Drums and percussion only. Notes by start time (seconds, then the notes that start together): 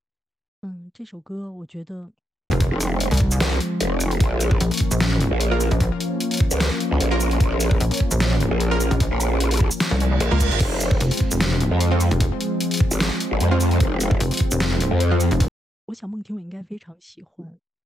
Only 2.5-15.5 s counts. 2.51 closed hi-hat
2.60 kick, closed hi-hat
2.80 closed hi-hat, shaker
3.00 closed hi-hat
3.11 closed hi-hat
3.14 closed hi-hat
3.17 kick, closed hi-hat
3.31 shaker
3.40 snare, closed hi-hat
3.60 closed hi-hat
3.80 closed hi-hat
4.01 closed hi-hat, shaker
4.11 closed hi-hat
4.20 kick, closed hi-hat
4.40 closed hi-hat, shaker
4.51 kick
4.60 closed hi-hat
4.71 closed hi-hat
4.74 closed hi-hat
4.77 kick, closed hi-hat
4.91 shaker
5.00 snare, closed hi-hat
5.20 closed hi-hat
5.40 closed hi-hat
5.60 closed hi-hat, shaker
5.71 closed hi-hat
5.80 kick, closed hi-hat
6.00 closed hi-hat
6.20 closed hi-hat
6.31 closed hi-hat
6.34 closed hi-hat
6.37 kick, closed hi-hat
6.51 shaker
6.60 snare, closed hi-hat
6.80 closed hi-hat
7.00 closed hi-hat
7.20 closed hi-hat, shaker
7.31 closed hi-hat
7.40 kick, closed hi-hat
7.60 closed hi-hat, shaker
7.71 kick
7.80 closed hi-hat
7.91 closed hi-hat
7.94 closed hi-hat
7.97 kick, closed hi-hat
8.11 shaker
8.20 snare, closed hi-hat
8.40 closed hi-hat
8.60 closed hi-hat
8.80 closed hi-hat, shaker
8.91 closed hi-hat
9.00 kick, closed hi-hat
9.20 closed hi-hat, shaker
9.40 closed hi-hat
9.51 closed hi-hat
9.54 closed hi-hat
9.57 kick, closed hi-hat
9.71 shaker
9.80 snare, closed hi-hat
10.00 closed hi-hat
10.20 closed hi-hat
10.40 kick, closed hi-hat, shaker
10.51 closed hi-hat
10.60 kick, closed hi-hat, crash
10.80 closed hi-hat, shaker
10.91 kick
11.00 closed hi-hat
11.11 closed hi-hat
11.14 closed hi-hat
11.17 kick, closed hi-hat
11.31 shaker
11.40 snare, closed hi-hat
11.60 closed hi-hat
11.80 closed hi-hat
12.00 closed hi-hat, shaker
12.11 closed hi-hat
12.20 kick, closed hi-hat
12.41 closed hi-hat
12.60 closed hi-hat
12.71 closed hi-hat
12.74 closed hi-hat
12.77 kick, closed hi-hat
12.91 shaker
13.00 snare, closed hi-hat
13.20 closed hi-hat
13.40 closed hi-hat
13.60 closed hi-hat, shaker
13.71 closed hi-hat
13.80 kick, closed hi-hat
14.00 closed hi-hat, shaker
14.11 kick
14.20 closed hi-hat
14.31 closed hi-hat
14.34 closed hi-hat
14.37 kick, closed hi-hat
14.51 shaker
14.60 snare, closed hi-hat
14.80 closed hi-hat
15.00 closed hi-hat
15.20 closed hi-hat, shaker
15.31 closed hi-hat
15.40 kick, closed hi-hat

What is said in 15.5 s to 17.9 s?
我想孟庭苇应该非常喜欢，